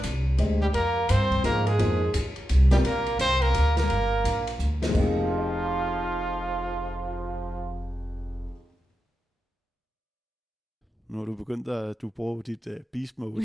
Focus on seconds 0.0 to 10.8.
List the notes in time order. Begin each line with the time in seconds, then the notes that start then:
0.04 C2, hi-hat pedal, ride
0.38 D2 G#3 D4 G4 C5 D#5, ride
0.62 G3 G4
0.74 F2 A#3 A#4, ride
1.09 G2 C4 C5, hi-hat pedal, ride
1.31 kick, ride
1.44 G#2 F3 A#3 D#4 G#4 A#4 C5, hi-hat pedal, ride
1.67 G#3 G#4, ride
1.79 F2 F3 A#3 D#4 G#4 C5, ride
2.14 D#2, hi-hat pedal, ride
2.36 muted upright bass stroke, ride
2.49 C2, hi-hat pedal, ride
2.71 G3 C4 F4 G4 A#4 D5, snare, ride
2.84 A#1 A#3 A#4, ride
3.06 ride
3.19 C2 C4 C5, hi-hat pedal, ride
3.42 A#3 A#4, ride
3.54 D2, hi-hat pedal, ride
3.77 A#3 A#4, snare, ride
3.89 G1, ride
4.24 A#1, hi-hat pedal, ride
4.47 ride
4.59 D2, hi-hat pedal
4.82 F3 A#3 D#4 G#4 C5, snare, ride
4.90 F2 F3
4.94 F1 F3 D#4 F4, kick, crash
4.99 G4 G#4
5.17 cymbal swell
5.30 C5
5.38 D#5
5.46 G5
5.55 A#5
5.65 D6
5.76 F6
5.88 G#6
6.00 C7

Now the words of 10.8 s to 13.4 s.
nu har du begyndt at, du bruger dit øh, beast mode.